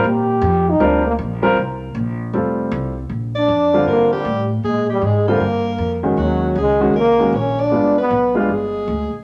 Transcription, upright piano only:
X:1
M:4/4
L:1/8
Q:"Swing" 1/4=156
K:Eblyd
V:1 name="Upright piano"
z4 [G,CFB] z2 [G,CFB] | z4 [G,CFA]3 z | z3 [D,G,CF]3 z2 | z3 [D,G,CF] z3 [E,_A,_D_G]- |
[E,_A,_D_G]2 z [E,A,DG] z [E,A,DG] z2 | [_A,=B,DF] z2 [A,B,DF] z4 |]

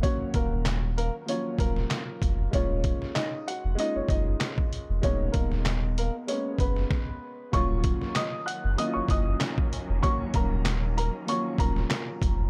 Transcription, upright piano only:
X:1
M:4/4
L:1/16
Q:"Swing 16ths" 1/4=96
K:Ebm
V:1 name="Upright piano"
[Dd]2 [B,B]2 z2 [B,B] z [Dd]2 [B,B]6 | [Dd]4 [Ee]2 [Gg]2 [Ee] [Dd] [Ee]2 z4 | [Dd]2 [B,B]2 z2 [B,B] z [Dd]2 [Cc]6 | [dd']4 [ee']2 [gg']2 [ee'] [dd'] [ee']2 z4 |
[dd']2 [Bb]2 z2 [Bb] z [dd']2 [Bb]6 |]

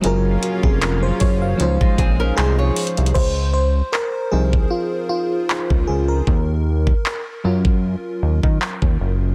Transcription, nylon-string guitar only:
X:1
M:4/4
L:1/16
Q:"Swing 16ths" 1/4=77
K:Db
V:1 name="Nylon-string guitar"
z8 z [A,F] [CA] [DB] [Ec] [Fd]3 | z16 | z16 |]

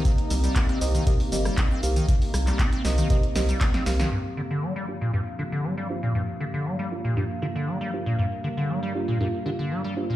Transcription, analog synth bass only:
X:1
M:4/4
L:1/8
Q:1/4=118
K:Gm
V:1 name="Analog synth bass" clef=bass
z C,, z C,, z G,,, z C,, | z C,, z C,, z C,, z C,, | z8 | z8 |
z8 |]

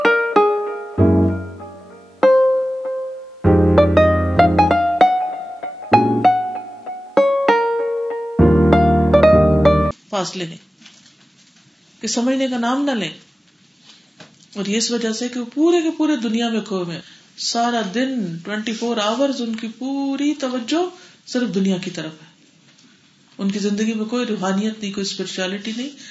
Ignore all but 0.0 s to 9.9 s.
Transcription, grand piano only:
X:1
M:4/4
L:1/8
Q:"Swing 16ths" 1/4=97
K:Eb
V:1 name="Grand piano"
z3 [_G,,A,B,_D_F] z4 | z3 [F,,A,CEG]3 [F,,A,CEA] z | z3 [B,,A,^CD^F] z4 | z3 [E,,F,G,B,DF]3 [E,,D,G,B,G] z |]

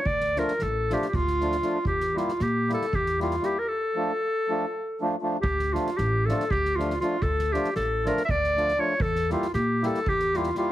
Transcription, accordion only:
X:1
M:7/8
L:1/8
Q:1/4=117
K:Dm
V:1 name="Accordion"
z [F,A,DF] z [F,A,DF] z [F,A,DF] [F,A,DF] | z [G,B,EG] z [G,B,EG] z [G,B,EG] [G,B,EG] | z [F,A,DF] z [F,A,DF] z [F,A,DF] [F,A,DF] | z [F,A,DF] z [F,A,DF] z [F,A,DF] [F,A,DF] |
z [F,A,DF] z [F,A,DF] z [F,A,DF] [F,A,DF] | z [G,B,EG] z [G,B,EG] z [G,B,EG] [G,B,EG] |]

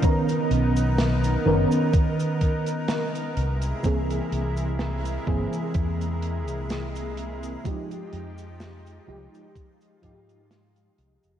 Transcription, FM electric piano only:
X:1
M:4/4
L:1/8
Q:"Swing 16ths" 1/4=63
K:Cphr
V:1 name="FM electric piano"
[E,_CDB]3 [E,CDB] z4 | [=E,B,CA]3 [E,B,CA] z4 | [F,A,EG]3 [F,A,EG] z [F,A,EG]3 |]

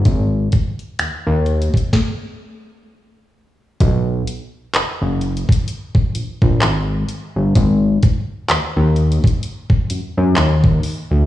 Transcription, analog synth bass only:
X:1
M:4/4
L:1/16
Q:"Swing 16ths" 1/4=64
K:B
V:1 name="Analog synth bass" clef=bass
G,,,2 z2 D,, D,,2 z8 z | B,,,2 z2 F,,, F,,,2 z3 A,,, A,,, G,,,2 z =G,,, | G,,,2 z2 D,, D,,2 z3 F,, F,, D,,2 z =D,, |]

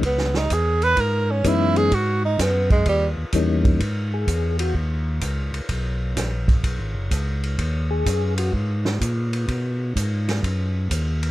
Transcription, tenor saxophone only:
X:1
M:4/4
L:1/8
Q:"Swing" 1/4=127
K:G#m
V:1 name="Tenor saxophone"
B, D G B A C E G | F D B, G, =G, z3 | z8 | z8 |
z8 | z8 |]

